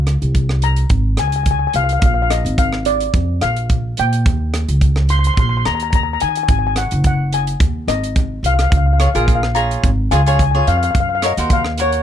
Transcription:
Already playing: upright bass C#2, steel pan F5
0.07 cross-stick, closed hi-hat
0.22 upright bass C2, closed hi-hat
0.35 kick, closed hi-hat
0.49 cross-stick
0.62 steel pan A#5, closed hi-hat
0.76 closed hi-hat
0.90 upright bass G#1, kick, closed hi-hat
1.17 upright bass C#2, steel pan G#5, cross-stick, closed hi-hat
1.28 steel pan G#5
1.32 steel pan G#5, closed hi-hat
1.43 steel pan G#5, kick, closed hi-hat
1.51 steel pan G#5
1.59 steel pan G#5
1.67 steel pan G#5
1.73 upright bass C2, steel pan F5, closed hi-hat
1.84 steel pan F5
1.89 steel pan F5, closed hi-hat
2.00 upright bass A#1, steel pan F5, kick, closed hi-hat
2.06 steel pan F5
2.14 steel pan F5
2.22 steel pan F5
2.30 steel pan D#5, cross-stick, closed hi-hat
2.45 upright bass G#1, closed hi-hat
2.58 steel pan F5, kick, closed hi-hat
2.73 cross-stick
2.85 steel pan D5, closed hi-hat
3.01 closed hi-hat
3.14 upright bass F2, kick, closed hi-hat
3.41 upright bass A#1, steel pan F5, cross-stick, closed hi-hat
3.56 closed hi-hat
3.70 kick, closed hi-hat
3.97 upright bass A#2, steel pan G5, closed hi-hat
4.13 closed hi-hat
4.26 upright bass D#2, kick, closed hi-hat
4.54 cross-stick, closed hi-hat
4.69 upright bass C#2, closed hi-hat
4.81 kick, closed hi-hat
4.96 cross-stick
5.09 steel pan C6, closed hi-hat
5.19 steel pan C6
5.24 steel pan C6, closed hi-hat
5.34 upright bass A#1, steel pan C6, kick, closed hi-hat
5.40 steel pan C6
5.49 steel pan C6
5.57 steel pan C6
5.65 upright bass D#2, steel pan A#5, cross-stick, closed hi-hat
5.75 steel pan A#5
5.80 steel pan A#5, closed hi-hat
5.91 steel pan A#5, kick, closed hi-hat
5.96 steel pan A#5
6.03 steel pan A#5
6.13 steel pan A#5
6.20 upright bass D#3, steel pan G#5, closed hi-hat
6.29 steel pan G#5
6.35 steel pan G#5, closed hi-hat
6.43 steel pan G#5
6.48 upright bass G#1, steel pan G#5, kick, closed hi-hat
6.59 steel pan G#5
6.67 steel pan G#5
6.76 steel pan F#5, cross-stick, closed hi-hat
6.91 upright bass F#1, closed hi-hat
7.04 steel pan F#5, kick, closed hi-hat
7.32 steel pan G#5, closed hi-hat
7.47 closed hi-hat
7.60 upright bass D#2, kick, closed hi-hat
7.88 upright bass G#1, steel pan D#5, cross-stick, closed hi-hat
8.04 closed hi-hat
8.16 kick, closed hi-hat
8.43 upright bass C2, steel pan F5, closed hi-hat
8.54 steel pan F5
8.59 steel pan F5, cross-stick, closed hi-hat
8.71 upright bass C#2, steel pan F5, kick, closed hi-hat
8.77 steel pan F5
8.86 steel pan F5
8.93 steel pan F5
8.99 cavaquinho F4 G#4 C#5, steel pan F5, cross-stick, closed hi-hat
9.07 steel pan F5
9.14 upright bass A#1, cavaquinho F4 G#4 A#4, steel pan F5, closed hi-hat
9.20 steel pan F5
9.26 steel pan F5, kick, closed hi-hat
9.35 steel pan F5
9.42 steel pan F5, cross-stick
9.55 cavaquinho F4 G#4 C#5, steel pan A#5, closed hi-hat
9.71 closed hi-hat
9.84 upright bass G#1, kick, closed hi-hat
10.11 upright bass C#2, cavaquinho F4 G#4 C#5, steel pan G#5, cross-stick, closed hi-hat
10.26 cavaquinho F4 G#4 C#5, steel pan G#5, closed hi-hat
10.35 steel pan G#5
10.39 steel pan G#5, kick, closed hi-hat
10.51 cavaquinho G#4 C#5, steel pan G#5
10.55 cavaquinho F4, steel pan G#5
10.67 upright bass F2, steel pan F5, closed hi-hat
10.77 steel pan F5
10.83 steel pan F5, closed hi-hat
10.91 steel pan F5
10.95 upright bass F#2, kick, closed hi-hat
11.00 steel pan F5
11.09 steel pan F5
11.15 steel pan F5
11.22 cavaquinho F#4 A#4 C#5, steel pan D#5, cross-stick, closed hi-hat
11.37 upright bass D#2, cavaquinho F#4 A#4 C5, closed hi-hat
11.50 steel pan F5, kick, closed hi-hat
11.65 cross-stick
11.78 cavaquinho F#4 A#4 C#5, closed hi-hat
11.82 steel pan C#5
11.92 closed hi-hat

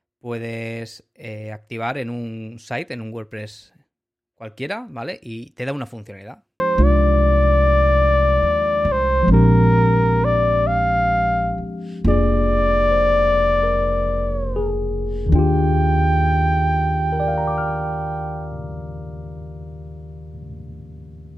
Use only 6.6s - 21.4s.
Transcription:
Already playing: tine electric piano F3 G#3 C4 D#4 G4, flugelhorn C5
6.78 upright bass C2, tine electric piano G#3 D4 F4
6.84 flugelhorn D5
8.42 upright bass D#2
8.85 upright bass C2
8.92 flugelhorn C5
9.23 tine electric piano F3 G#3
9.28 upright bass A#1, tine electric piano C4 D4
9.33 tine electric piano G4, flugelhorn A#4
10.25 flugelhorn D5
10.67 flugelhorn F5
11.58 muted upright bass stroke
12.04 upright bass F1, tine electric piano A#3 D4 F4 G#4, flugelhorn D5
12.91 tine electric piano C5
13.63 tine electric piano A#4
14.56 tine electric piano G#4
15.26 tine electric piano D#2 D#3
15.32 upright bass D#2, tine electric piano D4 F4, flugelhorn G5
15.39 tine electric piano G4
17.13 tine electric piano A#4
17.20 tine electric piano D5
17.28 tine electric piano F5
17.38 tine electric piano A#5
17.47 tine electric piano D6
17.58 tine electric piano F6

